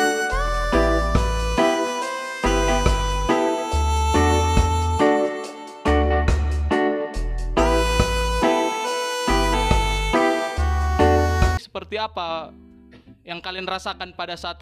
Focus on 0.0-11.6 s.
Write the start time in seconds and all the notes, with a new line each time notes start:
Already playing: D4 F#4 A4 D5 F#5
0.12 A4 D5, closed hi-hat
0.30 E1 D5, closed hi-hat
0.54 closed hi-hat
0.72 A1 B3 E4 G4 B4 E5, closed hi-hat
0.97 closed hi-hat
1.15 B4, kick, cross-stick, closed hi-hat
1.40 closed hi-hat
1.57 B3 E4 G4 B4 E5, closed hi-hat
2.02 C5, closed hi-hat
2.24 closed hi-hat
2.43 G1 B3 E4 G4 B4 E5, closed hi-hat
2.67 B3 E4 G4 B4 E5, cross-stick
2.86 G1, kick, cross-stick, closed hi-hat
3.09 closed hi-hat
3.29 B3 E4 G4 A4 B4 E5, closed hi-hat
3.54 B4 E5
3.71 D2, closed hi-hat
3.96 closed hi-hat
4.14 E2 A3 D4 F#4 A4 D5, closed hi-hat
4.40 closed hi-hat
4.57 kick, cross-stick, closed hi-hat
4.82 closed hi-hat
4.99 A3 D4 F#4 A4 D5, closed hi-hat
5.25 closed hi-hat
5.44 closed hi-hat
5.67 closed hi-hat
5.85 D2 A3 D4 F#4 A4 D5, cross-stick, closed hi-hat
6.11 A3 D4 F#4 A4 D5
6.28 D2, kick, cross-stick, closed hi-hat
6.51 closed hi-hat
6.71 A3 D4 F#4 A4 D5, closed hi-hat
6.96 A4 D5
7.14 E1, closed hi-hat
7.38 closed hi-hat
7.57 A1 B3 E4 G4 B4 E5, closed hi-hat
8.00 kick, cross-stick, closed hi-hat
8.24 closed hi-hat
8.42 B3 E4 G4 A4 B4 E5, closed hi-hat
8.68 closed hi-hat
8.86 B4, closed hi-hat
9.10 closed hi-hat
9.28 G1 B3 E4 G4 B4 E5, closed hi-hat
9.52 B3 E4 G4 A4 B4 E5
9.71 G1, kick, cross-stick, closed hi-hat
9.95 closed hi-hat
10.13 B3 E4 G4 B4 E5, closed hi-hat
10.38 B4 E5, closed hi-hat
10.56 D2 F#4, closed hi-hat
10.81 closed hi-hat
10.99 E2 A3 D4 F#4 A4 D5, closed hi-hat
11.25 closed hi-hat
11.42 kick, cross-stick, closed hi-hat